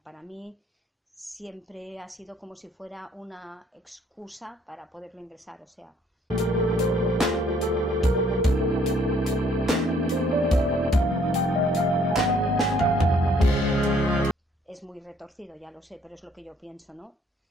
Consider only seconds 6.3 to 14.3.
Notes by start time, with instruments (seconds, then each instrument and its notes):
Already playing: fingered electric bass A#1, tonewheel organ G3 D4 F4 G4, tine electric piano A3 A#3 F4 A4
6.38 tine electric piano A#4, closed hi-hat
6.60 tine electric piano A4
6.79 tine electric piano C5, closed hi-hat
7.20 fingered electric bass D2, tine electric piano F4, snare, clap, closed hi-hat
7.61 tine electric piano A4, closed hi-hat
8.03 fingered electric bass B1, tine electric piano A#4, kick, closed hi-hat
8.44 fingered electric bass C2, tonewheel organ E3 C4 D4 G4, tine electric piano A#3 D4 E4 A4, kick, closed hi-hat
8.86 closed hi-hat
9.26 closed hi-hat
9.68 fingered electric bass E2, tine electric piano A3 A#3 D4 E4, snare, clap, closed hi-hat
10.09 tine electric piano C5, closed hi-hat
10.33 tine electric piano D5
10.51 fingered electric bass E1, tine electric piano E5, kick, closed hi-hat
10.92 fingered electric bass F1, tonewheel organ F3 G3 D#4 G4, tine electric piano G3 A3 D#4 F5, kick, closed hi-hat
10.99 tonewheel organ A3
11.34 tine electric piano G5, closed hi-hat
11.56 tine electric piano D#5
11.75 tine electric piano F5, closed hi-hat
12.11 tine electric piano G#5
12.16 fingered electric bass G#1, tonewheel organ F#3 C4 D#4 G#4, tine electric piano F#3 A#3 C4 F#5, snare, clap
12.59 tine electric piano G#5, snare
12.79 tine electric piano F5, mid tom
12.98 fingered electric bass C2, floor tom
13.39 fingered electric bass C#2, tonewheel organ C#3 F3 G#3 G#4 C5, tine electric piano C#3 G#3, kick, crash
13.43 saxophone section F3 G#3 C#4, tine electric piano F4 C5
13.83 ride
14.25 ride